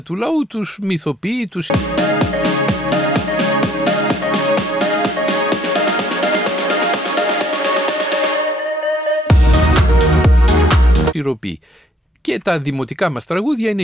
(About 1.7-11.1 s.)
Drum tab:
CC |----------------|----------------|----------------|----------------|
HH |xxoxxxoxxxoxxxox|xxoxxxoxxxoxxxox|xxoxxxoxxxoxxxox|xxoxxxox--------|
SH |x-xxx-xxx-xxx-xx|x-xxx-xxx-xxx-xx|x-xxx-xxx-xxx-xx|x-xxx-xx--------|
CP |----------------|----------------|----------------|----------------|
SD |o-o-o-o-o-o-o-o-|o-o-o-o-o-o-o-o-|oooooooooooooooo|oooooooo--------|
BD |o---o---o---o---|o---o---o---o---|o---o---o---o---|o---o-----------|

CC |x---------------|
HH |xxoxxxoxxxoxxxox|
SH |xx-xxx-xxx-xxx-x|
CP |----x-------x---|
SD |----------------|
BD |o---o---o---o---|